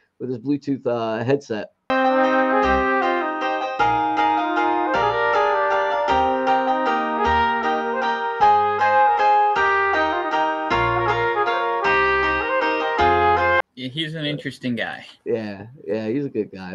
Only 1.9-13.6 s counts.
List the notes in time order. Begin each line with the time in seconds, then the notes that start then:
Already playing: C4 G4 C5 D#5 G5
2.04 D#4 C5 D#5 G5
2.23 G4 C5 D#5 G5
2.52 G#4
2.62 C2 G4 C5 D#5 G5
3.01 F4 G4 C5 D#5 G5
3.21 D#4
3.41 G4 C5 D#5 G5
3.61 C5 D#5 G5
3.79 A#1 D#4 G#4 A#4 D#5 F5
4.17 G#4 A#4 D#5 F5
4.37 F4 A#4 D#5 F5
4.56 G#4 A#4 D#5 F5
4.87 C5
4.94 A#1 D4 G4 A#4 D5 F5
5.02 G#4
5.10 A#4
5.33 G4 G#4 A#4 D5 F5
5.54 G4
5.70 G4 A#4 D5 F5
5.90 A#4 D5 F5
6.08 D#2 C4 G4 A#4 D#5 G5
6.47 G4 A#4 D#5 G5
6.67 D#4 A#4 D#5 G5
6.86 A#3 G4 A#4 D#5 G5
7.18 G#4
7.24 D#2 G4 A#4 D#5 G5
7.63 D#4 G4 A#4 D#5 G5
7.83 A#4
7.93 C5
8.01 G4 A#4 D#5 G5
8.40 G#1 G#4 C5 D#5 G#5
8.79 G#4 C5 D#5 G#5
9.07 A#4
9.17 G#4 C5 D#5 G#5
9.55 D#2 G4 A#4 D#5 G5
9.93 D#4 G4 A#4 D#5 G5
10.12 F4
10.24 D#4
10.30 D#4 G4 A#4 D#5 G5
10.70 A#1 F4 A#4 C#5 F5
10.98 A#4
11.06 F4 G#4 A#4 C#5 F5
11.12 A#4
11.35 G#4
11.45 F4 A#4 C#5 F5
11.52 C5
11.59 A#4
11.82 C2 D#4 G4 C5 D#5
12.23 D#4 G4 C5 D#5
12.41 A#4
12.49 C5
12.61 D#4 G4 A#4 C5 D#5
12.80 G4 C5 D#5
12.98 F2 F4 G#4 C5 F5
13.37 F4 G#4 C5 F5
13.57 C5 F5